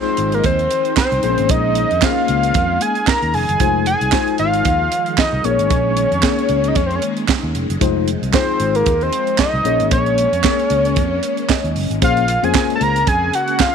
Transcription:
Already playing: D#3 F3 G#3 D#4 F4 G#4 C5
0.17 G#1, closed hi-hat
0.32 A#4, closed hi-hat
0.44 D#2 C5, kick, closed hi-hat
0.59 closed hi-hat
0.71 closed hi-hat
0.85 closed hi-hat
0.97 C5, kick, snare, clap
1.12 C2, closed hi-hat
1.23 A#1 A#3 C4 C#4 G#4 C5, closed hi-hat
1.30 C#4
1.38 G#1, closed hi-hat
1.49 A#1 D#5, kick, closed hi-hat
1.75 closed hi-hat
1.91 F2, closed hi-hat
2.02 A#3 C#4 G#4 C5 F5, kick, snare, clap
2.28 C#2, closed hi-hat
2.43 closed hi-hat
2.54 F2, kick, closed hi-hat
2.81 G#5, closed hi-hat
2.95 closed hi-hat
3.07 A#5, kick, snare, clap
3.22 D#2, closed hi-hat
3.34 F1 G#5, open hi-hat
3.49 F#1, closed hi-hat
3.60 F1 F3 G#3 D#4 F4 C5, kick, closed hi-hat
3.86 G#5, closed hi-hat
4.01 C2, closed hi-hat
4.12 G#3 D#4 F4 C5, kick, snare, clap
4.28 closed hi-hat
4.38 G#1 F5, closed hi-hat
4.54 closed hi-hat
4.65 D#2, kick, closed hi-hat
4.92 closed hi-hat
5.06 closed hi-hat
5.18 D#5, kick, snare, clap
5.33 C2
5.44 A#1 A#3 C#4 G#4 A#4 C#5, closed hi-hat
5.51 C#5
5.59 G#1, closed hi-hat
5.70 A#1, kick, closed hi-hat
5.97 closed hi-hat
6.12 F2, closed hi-hat
6.23 A#3 C4 G#4 C#5, kick, snare, clap
6.30 C#4
6.39 closed hi-hat
6.49 C#2, closed hi-hat
6.64 D#5, closed hi-hat
6.75 F2 C#5, kick, closed hi-hat
6.86 C5
6.91 closed hi-hat
6.95 C#5
7.02 closed hi-hat
7.17 closed hi-hat
7.29 kick, snare, clap
7.43 D#2
7.55 F1, closed hi-hat
7.70 F#1, closed hi-hat
7.81 F1 F3 G#3 D#4 F4 C5, kick, closed hi-hat
8.08 closed hi-hat
8.22 C2, closed hi-hat
8.33 G#3 D#4 F4 G#4 C5, kick, snare, clap
8.60 G#1, closed hi-hat
8.75 A#4, closed hi-hat
8.86 D#2, kick, closed hi-hat
9.01 C5, closed hi-hat
9.13 closed hi-hat
9.27 closed hi-hat
9.38 D#5, kick, snare, clap
9.54 C2
9.65 A#1 A#3 C#4 G#4 C#5, closed hi-hat
9.80 G#1, closed hi-hat
9.91 A#1 C#5, kick, closed hi-hat
10.06 closed hi-hat
10.18 closed hi-hat
10.32 F2, closed hi-hat
10.44 A#3 C#4 G#4 C#5, kick, snare, clap
10.59 closed hi-hat
10.70 C#2, closed hi-hat
10.85 closed hi-hat
10.96 F2, kick, closed hi-hat
11.23 closed hi-hat
11.37 closed hi-hat
11.49 D#5, kick, snare, clap
11.64 D#2, closed hi-hat
11.75 F#1, open hi-hat
11.90 G#1, closed hi-hat
12.02 A#1 C#3 G#3 A#3 C#4 F4 G#4 C5 F5, kick, closed hi-hat
12.17 closed hi-hat
12.28 closed hi-hat
12.43 F2 A#3 C#4 F4 G#4 C5 G#5, closed hi-hat
12.55 kick, snare, clap
12.70 closed hi-hat
12.75 A5
12.81 C#2 A#5, closed hi-hat
12.96 closed hi-hat
13.07 F2 G#5, kick, closed hi-hat
13.33 F#5, closed hi-hat
13.48 closed hi-hat
13.60 F5, kick, snare, clap

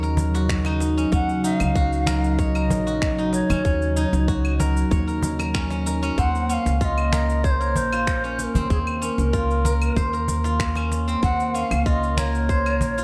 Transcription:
Already playing: D#2 C#3 F#3 C#4 D#4 F#4 A#4 C#5
0.03 A#4, cabasa
0.17 cajon bass, cabasa
0.34 F#4, cajon slap, cabasa
0.49 finger snap, kick, cabasa
0.65 D#4, cajon slap, cabasa, claves
0.80 cajon slap, cabasa
0.97 C#4, cabasa
1.12 D#2 C#4 F#5, kick, cajon slap, cabasa
1.29 cabasa
1.44 D#4 E5, cabasa
1.57 C#2 F5, cajon slap, cabasa, claves
1.76 F#4, kick, cabasa
1.93 cabasa
2.07 A#4, finger snap, cajon bass, cabasa
2.24 cabasa
2.32 F5
2.39 C#5 D#5, kick, cabasa
2.55 A#4, cabasa, claves
2.70 A#1, cajon bass, cabasa
2.87 F#4, cabasa
3.02 finger snap, kick, cabasa
3.18 D#4, cabasa
3.33 C#5, cajon slap, cabasa
3.50 D#2 C#4, cajon bass, cabasa, claves
3.65 D#2 C#4, kick, cajon slap, cabasa
3.82 cabasa
3.96 D#4, cabasa
4.13 C#2, cajon slap, cabasa
4.28 F#4, kick, cabasa
4.45 cabasa, claves
4.59 A#4, cajon bass, cabasa
4.77 cabasa
4.91 D#2 C#5, kick, cabasa
5.07 A#4, cabasa
5.22 cajon bass, cabasa
5.39 A#4, cajon slap, cabasa, claves
5.54 C#4, finger snap, kick, cabasa
5.70 C#4, cajon slap, cabasa
5.86 A#4, cajon slap, cabasa
6.03 C#4, cabasa
6.18 D#2 A#3 C4 F#5, kick, cajon slap, cabasa
6.35 cabasa
6.49 C#4 F5 F#5, cabasa
6.66 C#2, cajon slap, cabasa
6.81 F4 D#5 F5, kick, cabasa
6.98 cabasa, claves
7.13 A#4, finger snap, cajon bass, cabasa
7.30 cabasa
7.44 C5 C#5, kick, cabasa
7.51 C5
7.59 A#4 C#5, cabasa
7.76 A#1 C5, cajon bass, cabasa
7.92 F4, cabasa, claves
8.07 finger snap, kick, cabasa
8.24 C#4, cabasa
8.39 C5, cajon slap, cabasa
8.44 A#4
8.55 D#2 C4, cajon bass, cabasa
8.70 D#2 C4 G#4, kick, cajon slap, cabasa
8.87 cabasa, claves
9.02 C#4 A#4, cabasa
9.18 C#2, cajon slap, cabasa
9.33 F4, kick, cabasa
9.51 cabasa
9.65 A#4, cajon bass, cabasa
9.82 cabasa, claves
9.96 D#2 C5, kick, cabasa
10.13 A#4, cabasa
10.28 cajon bass, cabasa
10.44 F4, cajon slap, cabasa
10.60 finger snap, kick, cabasa
10.75 C#4, cajon slap, cabasa, claves
10.92 cajon slap, cabasa
11.08 C4, cabasa
11.23 D#2 C4 F#5, kick, cajon slap, cabasa
11.40 cabasa
11.54 C#4 F5, cabasa
11.71 C#2, cajon slap, cabasa, claves
11.86 F4 D#5, kick, cabasa
12.03 cabasa
12.17 A#4 C#5, finger snap, cajon bass, cabasa
12.35 cabasa
12.49 C5, kick, cabasa
12.66 A#4, cabasa, claves
12.81 A#1, cajon bass, cabasa
12.98 F4, cabasa

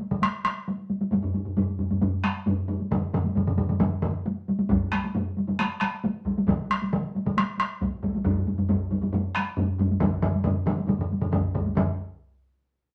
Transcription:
0.11 taiko mid, taiko high
0.22 taiko rim, taiko high
0.45 taiko rim, taiko high
0.68 taiko high
0.90 taiko high
1.01 taiko high
1.11 taiko low-mid, taiko high
1.23 taiko low-mid
1.34 taiko low-mid, taiko high
1.45 taiko low-mid
1.57 taiko low-mid, taiko high
1.79 taiko low-mid, taiko high
1.91 taiko low-mid, taiko high
2.02 taiko low-mid, taiko high
2.24 taiko rim, taiko high
2.46 taiko low-mid, taiko high
2.68 taiko low-mid, taiko high
2.80 taiko high
2.91 taiko low-mid, taiko mid, taiko high
3.14 taiko low-mid, taiko mid, taiko high
3.24 taiko high
3.35 taiko low-mid, taiko mid, taiko high
3.47 taiko low-mid, taiko mid
3.57 taiko low-mid, taiko mid, taiko high
3.69 taiko low-mid, taiko mid, taiko high
3.80 taiko low-mid, taiko mid, taiko high
4.02 taiko low-mid, taiko mid, taiko high
4.26 taiko high
4.48 taiko high
4.59 taiko high
4.69 taiko, taiko low-mid, taiko high
4.92 taiko rim, taiko high
5.04 taiko high
5.15 taiko low-mid, taiko high
5.37 taiko high
5.47 taiko low-mid, taiko high
5.59 taiko rim, taiko high
5.81 taiko rim, taiko high
6.04 taiko high
6.25 taiko, taiko high
6.38 taiko high
6.48 taiko, taiko mid, taiko high
6.70 taiko rim, taiko high
6.82 taiko high
6.93 taiko mid, taiko high
7.15 taiko high
7.26 taiko mid, taiko high
7.37 taiko rim, taiko high
7.59 taiko rim, taiko high
7.81 taiko, taiko high
8.03 taiko, taiko high
8.15 taiko high
8.25 taiko, taiko low-mid, taiko high
8.37 taiko low-mid
8.47 taiko low-mid, taiko high
8.58 taiko low-mid, taiko high
8.69 taiko, taiko low-mid, taiko high
8.91 taiko low-mid, taiko high
9.02 taiko low-mid, taiko high
9.13 taiko low-mid, taiko high
9.35 taiko rim, taiko high
9.57 taiko low-mid, taiko high
9.78 taiko, taiko low-mid, taiko high
9.91 taiko high
10.00 taiko, taiko low-mid, taiko mid, taiko high
10.22 taiko low-mid, taiko mid, taiko high
10.34 taiko high
10.44 taiko low-mid, taiko mid, taiko high
10.66 taiko low-mid, taiko mid, taiko high
10.78 taiko high
10.87 taiko low-mid, taiko mid, taiko high
10.98 taiko low-mid, taiko mid
11.12 taiko high
11.21 taiko low-mid, taiko mid, taiko high
11.32 taiko, taiko low-mid, taiko mid, taiko high
11.54 taiko, taiko low-mid, taiko mid, taiko high
11.66 taiko high
11.75 taiko, taiko low-mid, taiko mid, taiko high

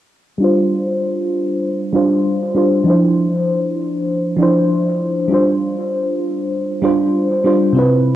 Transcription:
0.38 G3 D4
0.42 F4 C5
1.93 G3 D4 F4 C5
2.54 G3 D4 F4 C5
2.84 F3 D4 E4
2.90 C5
4.36 F3 D4
4.41 E4 C5
5.28 G3 D4 F4
5.34 C5
6.82 G3 D4 F4 C5
7.44 G3 D4 F4 C5
7.73 C3 C4
7.77 E4 B4

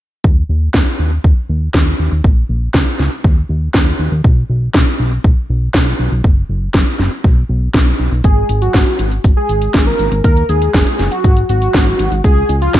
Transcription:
0.24 D#2, kick
0.49 D#2
0.74 D#2, kick, snare
0.99 D#2
1.24 D#2, kick
1.49 D#2
1.74 D#2, kick, snare
1.99 D#2
2.12 D#2
2.24 A#1, kick
2.49 A#1
2.74 C#2, kick, snare
2.99 C#2, snare
3.24 D#2, kick
3.49 D#2
3.74 D#2, kick, snare
3.99 D#2
4.12 D#2
4.24 B1, kick
4.50 B1
4.74 B1, kick, snare
5.00 B1
5.24 B1, kick
5.50 B1
5.74 B1, kick, snare
6.00 B1
6.12 B1
6.24 F#1, kick
6.49 F#1
6.74 F#1, kick, snare
6.99 F#1, snare
7.24 B1, kick
7.49 B1
7.74 B1, kick, snare
8.00 B1
8.12 B1
8.24 G#1 G#4, kick, closed hi-hat
8.49 G#1, closed hi-hat
8.62 F#4, closed hi-hat
8.74 G#1, kick, snare, closed hi-hat
8.87 closed hi-hat
8.99 G#1, closed hi-hat
9.12 closed hi-hat
9.24 G#1, kick, closed hi-hat
9.37 G#4
9.49 G#1, closed hi-hat
9.62 closed hi-hat
9.74 G#1, kick, snare, closed hi-hat
9.87 A#4
9.99 G#1, closed hi-hat
10.12 G#1, closed hi-hat
10.24 D#2 A#4, kick, closed hi-hat
10.37 closed hi-hat
10.49 D#2 G#4, closed hi-hat
10.62 closed hi-hat
10.74 F#1 G#4, kick, snare, closed hi-hat
10.87 closed hi-hat
10.99 F#1, snare, closed hi-hat
11.12 F#4, closed hi-hat
11.24 G#1, kick, closed hi-hat
11.37 closed hi-hat
11.49 G#1 F#4, closed hi-hat
11.62 closed hi-hat
11.74 G#1, kick, snare, closed hi-hat
11.99 G#1, closed hi-hat
12.12 G#1, closed hi-hat
12.24 C#2 G#4, kick, closed hi-hat
12.49 C#2, closed hi-hat
12.62 F4, closed hi-hat
12.74 C#2, kick, snare, closed hi-hat

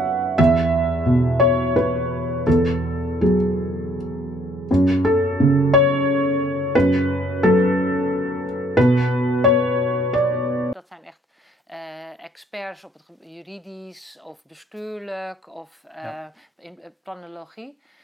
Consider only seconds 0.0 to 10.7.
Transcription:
Already playing: F#2 F#3 B4 C#5 E5 F#5
0.38 E2 E5
1.06 B2
1.40 C#5
1.76 B4
2.47 E2 A4
3.21 F#3 G#4
4.71 F#2
5.05 A4
5.40 C#3
5.74 C#5
6.75 F#2 B4
7.43 F#3 A4
8.77 B2 B4
9.44 B3 C#5
10.13 D5

